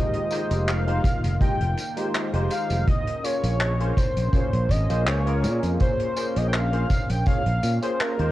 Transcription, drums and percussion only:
0.13 closed hi-hat soft
0.31 closed hi-hat loud
0.31 tambourine medium
0.51 closed hi-hat medium
0.51 tambourine soft
0.68 clap loud
0.68 closed hi-hat medium
0.68 tambourine soft
0.88 closed hi-hat soft
1.04 kick loud
1.04 closed hi-hat loud
1.04 tambourine medium
1.24 closed hi-hat medium
1.24 tambourine soft
1.41 kick loud
1.41 closed hi-hat medium
1.41 tambourine soft
1.61 closed hi-hat soft
1.77 closed hi-hat medium
1.77 tambourine medium
1.97 closed hi-hat medium
1.97 tambourine soft
2.14 clap loud
2.14 closed hi-hat medium
2.14 tambourine soft
2.34 closed hi-hat soft
2.50 closed hi-hat medium
2.50 tambourine medium
2.70 closed hi-hat medium
2.70 tambourine soft
2.88 kick loud
2.88 closed hi-hat medium
2.88 tambourine soft
3.07 closed hi-hat soft
3.24 closed hi-hat loud
3.24 tambourine medium
3.44 closed hi-hat medium
3.44 tambourine soft
3.60 clap loud
3.60 closed hi-hat medium
3.60 tambourine soft
3.80 closed hi-hat soft
3.97 kick loud
3.97 closed hi-hat loud
3.97 tambourine medium
4.17 closed hi-hat medium
4.17 tambourine soft
4.33 kick loud
4.33 closed hi-hat medium
4.33 tambourine soft
4.53 closed hi-hat soft
4.69 kick medium
4.69 closed hi-hat medium
4.69 tambourine medium
4.90 closed hi-hat medium
4.90 tambourine soft
5.07 clap loud
5.07 closed hi-hat medium
5.07 tambourine soft
5.27 closed hi-hat soft
5.44 closed hi-hat medium
5.44 tambourine medium
5.63 closed hi-hat medium
5.63 tambourine soft
5.80 kick loud
5.80 closed hi-hat medium
5.80 tambourine soft
6.00 closed hi-hat soft
6.17 closed hi-hat medium
6.17 tambourine medium
6.36 closed hi-hat medium
6.36 tambourine soft
6.53 clap loud
6.53 closed hi-hat medium
6.53 tambourine soft
6.73 closed hi-hat soft
6.90 kick medium
6.90 closed hi-hat medium
6.90 tambourine medium
7.09 closed hi-hat medium
7.09 tambourine soft
7.26 kick loud
7.26 closed hi-hat medium
7.26 tambourine soft
7.46 closed hi-hat soft
7.63 closed hi-hat medium
7.63 tambourine medium
7.82 closed hi-hat medium
7.82 tambourine soft
8.00 clap loud
8.00 closed hi-hat medium
8.00 tambourine soft
8.19 closed hi-hat soft

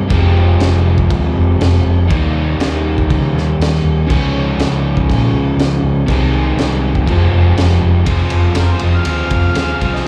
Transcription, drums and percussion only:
0.10 kick loud
0.10 crash medium
0.60 snare loud
0.60 crash medium
0.98 kick medium
1.10 kick medium
1.10 crash medium
1.61 snare loud
1.61 crash medium
1.74 snare soft
2.11 kick loud
2.11 crash medium
2.60 snare loud
2.60 crash medium
2.98 kick medium
3.10 kick medium
3.10 crash medium
3.38 snare soft
3.61 snare loud
3.61 crash medium
3.75 snare soft
4.10 kick loud
4.10 crash medium
4.59 snare loud
4.59 crash medium
4.97 kick medium
5.10 kick medium
5.10 crash medium
5.59 snare loud
5.59 crash medium
6.08 kick loud
6.08 crash medium
6.58 snare loud
6.58 crash medium
6.95 kick medium
7.07 kick loud
7.07 crash medium
7.57 snare loud
7.57 crash medium
7.71 snare soft
8.06 kick loud
8.06 ride loud
8.30 ride medium
8.55 snare loud
8.55 ride loud
8.79 ride medium
9.05 ride medium
9.30 kick medium
9.30 ride medium
9.55 snare loud
9.55 ride medium
9.81 kick medium
9.81 ride medium
9.95 snare soft

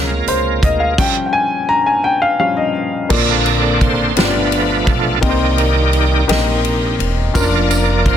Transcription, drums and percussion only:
0.28 closed hi-hat soft
0.63 kick medium
0.63 closed hi-hat soft
0.98 kick loud
0.98 crash medium
3.10 kick loud
3.10 crash loud
3.46 ride soft
3.81 kick medium
3.81 ride soft
4.17 snare loud
4.17 ride medium
4.52 ride soft
4.87 kick medium
4.87 ride soft
5.23 kick loud
5.23 ride medium
5.58 ride soft
5.93 ride soft
6.29 snare loud
6.29 ride medium
6.65 ride soft
7.00 ride soft
7.35 kick loud
7.35 ride medium
7.35 tambourine medium
7.71 ride soft
7.71 tambourine medium
8.06 kick medium
8.06 ride soft

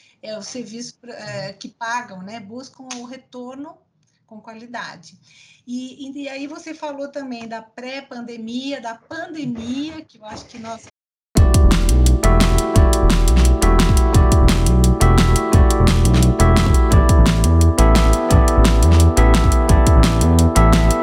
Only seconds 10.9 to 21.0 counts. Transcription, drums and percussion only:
11.37 kick loud
11.37 closed hi-hat medium
11.54 kick loud
11.54 closed hi-hat medium
11.72 snare loud
11.72 closed hi-hat medium
11.89 closed hi-hat medium
12.06 closed hi-hat medium
12.24 closed hi-hat medium
12.41 snare loud
12.41 closed hi-hat medium
12.58 closed hi-hat medium
12.76 kick loud
12.76 closed hi-hat medium
12.93 closed hi-hat medium
13.10 snare loud
13.10 closed hi-hat medium
13.28 closed hi-hat medium
13.37 snare soft
13.45 closed hi-hat medium
13.62 closed hi-hat medium
13.80 snare loud
13.80 closed hi-hat medium
13.89 kick loud
13.97 closed hi-hat medium
14.14 kick loud
14.14 closed hi-hat medium
14.32 kick loud
14.32 closed hi-hat medium
14.49 snare loud
14.49 closed hi-hat medium
14.66 closed hi-hat medium
14.84 closed hi-hat medium
15.01 closed hi-hat medium
15.18 snare loud
15.18 closed hi-hat medium
15.36 closed hi-hat medium
15.53 kick loud
15.53 closed hi-hat medium
15.70 closed hi-hat medium
15.88 snare loud
15.88 closed hi-hat medium
16.05 closed hi-hat medium
16.14 snare soft
16.23 closed hi-hat medium
16.40 closed hi-hat medium
16.57 snare loud
16.57 closed hi-hat medium
16.66 kick loud
16.74 closed hi-hat medium
16.92 kick loud
16.92 closed hi-hat medium
17.09 kick loud
17.09 closed hi-hat medium
17.26 snare loud
17.26 closed hi-hat medium
17.44 closed hi-hat medium
17.61 closed hi-hat medium
17.79 closed hi-hat medium
17.96 snare loud
17.96 closed hi-hat medium
18.13 closed hi-hat medium
18.31 kick loud
18.31 closed hi-hat medium
18.48 closed hi-hat medium
18.65 snare loud
18.65 closed hi-hat medium
18.83 closed hi-hat medium
18.92 snare soft
19.00 closed hi-hat medium
19.17 closed hi-hat medium
19.35 snare loud
19.35 closed hi-hat medium
19.44 kick loud
19.52 closed hi-hat medium
19.69 kick loud
19.69 closed hi-hat medium
19.87 kick medium
19.87 closed hi-hat medium
20.04 snare loud
20.04 closed hi-hat medium
20.21 closed hi-hat medium
20.39 closed hi-hat medium
20.56 closed hi-hat medium
20.73 snare loud
20.73 closed hi-hat medium
20.91 closed hi-hat medium

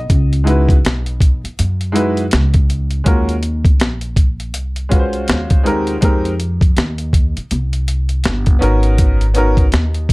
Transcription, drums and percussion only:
0.10 kick loud
0.10 closed hi-hat medium
0.33 closed hi-hat soft
0.47 closed hi-hat medium
0.69 kick medium
0.69 closed hi-hat soft
0.85 snare loud
0.85 closed hi-hat medium
1.06 closed hi-hat soft
1.21 kick medium
1.21 closed hi-hat medium
1.45 closed hi-hat medium
1.59 closed hi-hat medium
1.81 closed hi-hat soft
1.96 closed hi-hat medium
2.17 closed hi-hat soft
2.31 snare loud
2.31 closed hi-hat medium
2.54 kick medium
2.54 closed hi-hat medium
2.70 closed hi-hat medium
2.91 closed hi-hat soft
3.06 kick loud
3.06 closed hi-hat medium
3.29 closed hi-hat soft
3.43 closed hi-hat medium
3.65 kick loud
3.65 closed hi-hat soft
3.80 snare loud
3.80 closed hi-hat medium
4.01 closed hi-hat soft
4.16 kick medium
4.16 closed hi-hat medium
4.40 closed hi-hat soft
4.54 closed hi-hat medium
4.76 closed hi-hat soft
4.91 kick medium
4.91 closed hi-hat medium
5.13 closed hi-hat soft
5.28 snare loud
5.28 closed hi-hat medium
5.50 kick medium
5.50 closed hi-hat medium
5.66 closed hi-hat medium
5.87 closed hi-hat soft
6.02 kick loud
6.02 closed hi-hat medium
6.25 closed hi-hat soft
6.40 closed hi-hat medium
6.61 kick medium
6.61 closed hi-hat soft
6.77 snare loud
6.77 closed hi-hat medium
6.98 closed hi-hat soft
7.13 kick medium
7.13 closed hi-hat medium
7.37 closed hi-hat medium
7.51 closed hi-hat medium
7.73 closed hi-hat medium
7.88 closed hi-hat medium
8.09 closed hi-hat soft
8.24 snare loud
8.24 closed hi-hat medium
8.46 kick medium
8.46 closed hi-hat medium
8.62 closed hi-hat medium
8.83 closed hi-hat soft
8.98 kick loud
8.98 closed hi-hat medium
9.21 closed hi-hat medium
9.35 closed hi-hat medium
9.57 kick medium
9.57 closed hi-hat soft
9.72 snare loud
9.72 closed hi-hat medium
9.94 closed hi-hat soft
10.09 kick medium

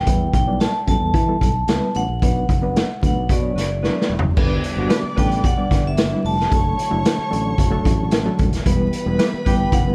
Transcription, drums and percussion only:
0.07 kick medium
0.07 closed hi-hat medium
0.34 kick medium
0.34 closed hi-hat medium
0.61 snare loud
0.61 closed hi-hat medium
0.88 kick medium
0.88 closed hi-hat medium
1.14 kick medium
1.14 closed hi-hat medium
1.41 kick medium
1.41 closed hi-hat medium
1.68 snare loud
1.68 closed hi-hat medium
1.95 closed hi-hat medium
2.22 kick medium
2.22 closed hi-hat medium
2.49 kick medium
2.49 closed hi-hat medium
2.76 snare loud
2.76 closed hi-hat medium
3.03 kick medium
3.03 closed hi-hat medium
3.29 kick medium
3.29 closed hi-hat medium
3.58 snare soft
3.58 closed hi-hat medium
3.84 snare soft
4.02 snare medium
4.19 floor tom medium
4.37 kick loud
4.37 crash medium
4.64 closed hi-hat medium
4.90 snare loud
4.90 closed hi-hat medium
5.18 kick medium
5.18 closed hi-hat medium
5.31 closed hi-hat soft
5.44 kick loud
5.44 closed hi-hat medium
5.71 kick medium
5.71 snare soft
5.71 closed hi-hat medium
5.97 snare loud
5.97 closed hi-hat medium
6.25 open hi-hat soft
6.40 snare soft
6.52 kick loud
6.52 closed hi-hat medium
6.79 closed hi-hat medium
7.05 snare loud
7.05 closed hi-hat loud
7.33 closed hi-hat medium
7.58 kick medium
7.58 closed hi-hat medium
7.85 kick medium
7.85 closed hi-hat medium
8.11 snare loud
8.11 closed hi-hat medium
8.39 kick medium
8.39 closed hi-hat medium
8.53 snare soft
8.53 closed hi-hat medium
8.66 kick loud
8.66 closed hi-hat loud
8.93 closed hi-hat medium
9.19 snare loud
9.19 closed hi-hat medium
9.46 kick medium
9.46 closed hi-hat medium
9.72 kick medium
9.72 closed hi-hat medium

